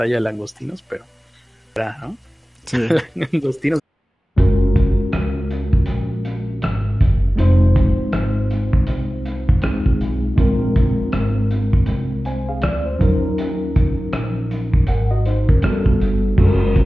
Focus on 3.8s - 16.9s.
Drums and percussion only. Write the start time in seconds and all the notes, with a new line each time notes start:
4.38 kick, closed hi-hat
4.76 kick, closed hi-hat
5.13 cross-stick, closed hi-hat
5.51 closed hi-hat
5.73 kick
5.86 closed hi-hat
6.25 closed hi-hat
6.62 cross-stick, closed hi-hat
7.01 kick, closed hi-hat
7.38 closed hi-hat
7.76 kick, closed hi-hat
8.13 cross-stick, closed hi-hat
8.51 closed hi-hat
8.73 kick
8.87 closed hi-hat
9.25 closed hi-hat
9.49 kick
9.62 cross-stick, closed hi-hat
9.86 kick
10.01 closed hi-hat
10.38 kick, closed hi-hat
10.76 kick, closed hi-hat
11.12 cross-stick, closed hi-hat
11.51 closed hi-hat
11.73 kick
11.86 closed hi-hat
12.25 closed hi-hat
12.62 cross-stick, closed hi-hat
13.01 kick, closed hi-hat
13.38 closed hi-hat
13.76 kick, closed hi-hat
14.13 cross-stick, closed hi-hat
14.51 closed hi-hat
14.73 kick
14.87 closed hi-hat
15.26 closed hi-hat
15.49 kick
15.62 cross-stick, closed hi-hat
15.86 kick
16.01 closed hi-hat
16.38 kick, crash
16.76 kick, closed hi-hat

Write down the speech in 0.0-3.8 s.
haya langostinos, pero. ¿verdad, ¿no? Sí. Langostinos